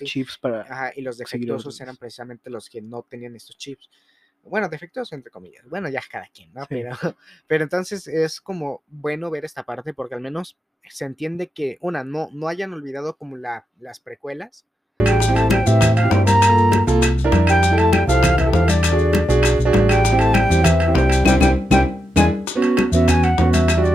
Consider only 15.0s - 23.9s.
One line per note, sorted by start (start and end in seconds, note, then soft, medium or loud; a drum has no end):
15.00 15.61 A1 medium
15.00 15.15 D4 medium
15.00 15.15 F#4 medium
15.00 15.15 G#4 loud
15.05 15.38 G3 medium
15.05 15.37 G5 medium
15.05 high bongo soft
15.05 high conga soft
15.05 high timbale medium
15.05 claves medium
15.05 maracas medium
15.20 high bongo medium
15.20 high conga soft
15.20 maracas medium
15.28 15.55 C4 medium
15.28 15.55 E4 medium
15.28 15.55 G4 medium
15.35 15.49 A3 medium
15.35 15.51 A5 medium
15.35 high bongo soft
15.35 high conga soft
15.35 high timbale medium
15.35 maracas soft
15.49 15.65 G3 medium
15.49 15.68 G5 medium
15.49 high bongo medium
15.49 high conga loud
15.49 high timbale medium
15.49 claves medium
15.49 maracas soft
15.64 16.09 A2 medium
15.64 15.95 E3 medium
15.64 15.93 C4 medium
15.64 15.93 E4 medium
15.64 15.93 G4 medium
15.64 15.95 E5 medium
15.64 high bongo soft
15.64 high conga soft
15.64 maracas medium
15.81 high bongo medium
15.81 high conga soft
15.81 low conga medium
15.81 high timbale medium
15.81 claves medium
15.81 maracas medium
15.95 16.12 F3 medium
15.95 16.12 F5 medium
15.95 high conga soft
15.95 high timbale medium
15.95 maracas soft
16.02 16.35 C4 medium
16.02 16.36 E4 medium
16.02 16.36 G4 medium
16.11 16.81 G2 medium
16.11 16.26 G3 medium
16.11 16.25 G5 medium
16.11 high bongo medium
16.11 low bongo medium
16.11 high conga soft
16.11 low timbale medium
16.11 maracas soft
16.26 16.83 A#3 medium
16.26 16.83 A#5 loud
16.26 high bongo soft
16.26 high conga medium
16.26 high timbale medium
16.26 maracas medium
16.42 high bongo medium
16.42 high conga soft
16.42 high timbale loud
16.42 claves medium
16.42 maracas medium
16.49 16.76 A#3 medium
16.49 16.76 F4 medium
16.49 16.76 A4 medium
16.57 high bongo soft
16.57 high conga soft
16.57 maracas soft
16.72 high bongo medium
16.72 high conga medium
16.72 high timbale medium
16.72 maracas soft
16.87 17.29 C2 medium
16.87 17.02 A#3 medium
16.87 17.02 F4 medium
16.87 17.03 A4 loud
16.87 high bongo soft
16.87 high conga soft
16.87 maracas medium
17.02 high bongo medium
17.02 high conga soft
17.02 high timbale medium
17.02 claves medium
17.02 maracas medium
17.18 high conga soft
17.18 maracas soft
17.24 17.57 D4 medium
17.24 17.57 E4 medium
17.24 17.57 A#4 loud
17.32 18.02 F2 medium
17.32 high bongo medium
17.32 low bongo medium
17.32 high conga medium
17.32 high timbale medium
17.32 maracas soft
17.47 17.80 G3 medium
17.47 17.80 G5 loud
17.47 high bongo soft
17.47 high conga soft
17.47 high timbale medium
17.47 claves medium
17.47 maracas medium
17.63 high bongo medium
17.63 high conga soft
17.63 maracas medium
17.71 17.97 E4 medium
17.71 17.98 G4 medium
17.71 17.98 A4 medium
17.77 17.95 A3 medium
17.77 17.94 A5 medium
17.77 high bongo soft
17.77 high conga soft
17.77 high timbale medium
17.77 maracas soft
17.93 18.08 G3 medium
17.93 18.07 G5 medium
17.93 high bongo medium
17.93 high conga loud
17.93 high timbale medium
17.93 claves medium
17.93 maracas soft
18.07 18.50 C2 medium
18.07 18.36 F3 medium
18.07 18.34 E4 medium
18.07 18.34 G4 medium
18.07 18.35 A4 medium
18.07 18.36 F5 loud
18.07 high bongo soft
18.07 high conga soft
18.07 maracas medium
18.23 high bongo medium
18.23 high conga soft
18.23 low conga medium
18.23 high timbale medium
18.23 claves medium
18.23 maracas medium
18.38 18.52 E3 medium
18.38 18.52 E5 medium
18.38 high conga soft
18.38 low conga medium
18.38 high timbale medium
18.38 maracas soft
18.45 18.77 E4 medium
18.45 18.78 G4 medium
18.45 18.78 A4 medium
18.52 19.23 E2 medium
18.52 18.70 F3 medium
18.52 18.71 F5 medium
18.52 high bongo medium
18.52 low bongo medium
18.52 high conga soft
18.52 maracas soft
18.68 19.29 D3 medium
18.68 19.29 D5 medium
18.68 high bongo soft
18.68 high conga medium
18.68 high timbale medium
18.68 maracas medium
18.83 high bongo medium
18.83 high timbale medium
18.83 claves medium
18.83 maracas medium
18.92 19.18 D4 medium
18.92 19.18 F#4 medium
18.92 19.19 G#4 medium
18.99 high bongo soft
18.99 high conga soft
18.99 maracas soft
19.13 high bongo medium
19.13 high conga medium
19.13 high timbale medium
19.13 maracas soft
19.29 19.57 B1 medium
19.29 19.55 D4 medium
19.29 19.56 F#4 medium
19.29 19.56 G#4 loud
19.29 high bongo soft
19.29 high conga soft
19.29 maracas medium
19.43 high bongo medium
19.43 high conga soft
19.43 high timbale medium
19.43 claves medium
19.43 maracas medium
19.59 19.73 B1 medium
19.59 high conga soft
19.59 maracas soft
19.65 19.98 D4 loud
19.65 19.99 F#4 medium
19.65 19.99 G#4 loud
19.73 20.45 A1 medium
19.73 high bongo medium
19.73 low bongo medium
19.73 high conga medium
19.73 high timbale medium
19.73 low timbale medium
19.73 maracas soft
19.89 20.21 G3 medium
19.89 20.21 G5 loud
19.89 high bongo soft
19.89 high conga soft
19.89 high timbale medium
19.89 claves medium
19.89 maracas medium
20.05 high bongo medium
20.05 high conga soft
20.05 maracas medium
20.11 20.38 C4 medium
20.11 20.39 E4 medium
20.11 20.39 G4 medium
20.19 20.36 A3 medium
20.19 20.35 A5 loud
20.19 high bongo soft
20.19 high conga soft
20.19 high timbale medium
20.19 maracas soft
20.34 20.66 G3 medium
20.34 20.66 G5 loud
20.34 high bongo medium
20.34 high conga medium
20.34 high timbale medium
20.34 claves medium
20.34 maracas soft
20.49 20.93 E2 medium
20.49 20.76 C4 medium
20.49 20.76 E4 medium
20.49 20.77 G4 medium
20.49 high bongo soft
20.49 high conga soft
20.49 maracas medium
20.64 20.95 E3 medium
20.64 20.96 E5 loud
20.64 high bongo medium
20.64 high conga soft
20.64 low conga medium
20.64 high timbale medium
20.64 claves medium
20.64 maracas medium
20.80 high conga soft
20.80 high timbale medium
20.80 maracas soft
20.87 21.20 C4 medium
20.87 21.20 E4 medium
20.87 21.20 G4 medium
20.93 21.24 C2 loud
20.93 21.25 G3 medium
20.93 21.26 G5 loud
20.93 high bongo medium
20.93 low bongo medium
20.93 high conga soft
20.93 low timbale medium
20.98 maracas soft
21.09 high bongo soft
21.09 high timbale medium
21.09 maracas medium
21.25 21.37 C2 medium
21.25 21.34 G3 loud
21.25 21.36 C4 medium
21.25 21.36 E4 medium
21.25 21.36 G4 medium
21.25 21.36 G5 loud
21.25 low bongo medium
21.25 high conga loud
21.25 high timbale loud
21.25 claves loud
21.25 maracas loud
21.40 21.52 C2 loud
21.40 21.48 G3 loud
21.40 21.51 C4 medium
21.40 21.51 E4 medium
21.40 21.51 G4 medium
21.40 21.51 G5 medium
21.40 low bongo loud
21.40 high conga loud
21.40 high timbale loud
21.40 claves loud
21.40 maracas medium
21.70 21.82 C2 medium
21.70 21.79 G3 medium
21.70 21.81 C4 loud
21.70 21.81 E4 medium
21.70 21.81 G4 loud
21.70 21.82 G5 loud
21.70 low bongo loud
21.70 high conga loud
21.70 high timbale loud
21.70 claves loud
21.70 maracas medium
22.16 22.28 E2 loud
22.16 22.24 G#3 loud
22.16 22.27 D4 medium
22.16 22.27 E4 medium
22.16 22.27 G#4 medium
22.16 22.27 G#5 loud
22.16 low bongo loud
22.16 high conga loud
22.16 high timbale medium
22.16 claves loud
22.16 maracas loud
22.47 high bongo medium
22.47 high conga soft
22.47 maracas medium
22.55 22.82 B3 medium
22.55 22.82 C#4 medium
22.55 22.83 F#4 medium
22.62 high bongo soft
22.62 high conga soft
22.62 high timbale medium
22.62 maracas soft
22.77 high bongo medium
22.77 high conga medium
22.77 high timbale medium
22.77 claves medium
22.77 maracas soft
22.92 23.35 E2 medium
22.92 23.26 B3 medium
22.92 23.26 C#4 medium
22.92 23.26 F#4 medium
22.92 23.11 E5 medium
22.92 high bongo soft
22.92 high conga soft
22.92 maracas medium
23.08 23.25 G#5 loud
23.08 high bongo medium
23.08 high conga soft
23.08 low conga medium
23.08 high timbale medium
23.08 claves medium
23.08 maracas medium
23.23 23.52 F#5 medium
23.23 high conga soft
23.23 high timbale medium
23.23 maracas soft
23.38 23.95 E2 medium
23.38 23.66 B3 medium
23.38 23.66 C#4 medium
23.38 23.66 F#4 medium
23.38 high bongo medium
23.38 low bongo medium
23.38 high conga soft
23.38 low timbale medium
23.38 maracas soft
23.53 23.85 E5 medium
23.53 high bongo soft
23.53 high conga medium
23.53 high timbale medium
23.53 maracas medium
23.68 high bongo medium
23.68 high conga soft
23.68 high timbale medium
23.68 claves medium
23.68 maracas medium
23.77 23.95 G3 medium
23.77 23.95 D4 medium
23.77 23.95 F#4 medium
23.84 23.95 D5 medium
23.84 high bongo soft
23.84 high conga soft
23.84 maracas soft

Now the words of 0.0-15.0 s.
Chips para. Ajá, y los defectuosos eran precisamente los que no tenían estos chips. Bueno, defectuosos entre comillas. Bueno, ya cada quien, ¿no? Sí. Pero, pero entonces es como bueno ver esta parte porque al menos se entiende que, una, no, no hayan olvidado como la, las precuelas,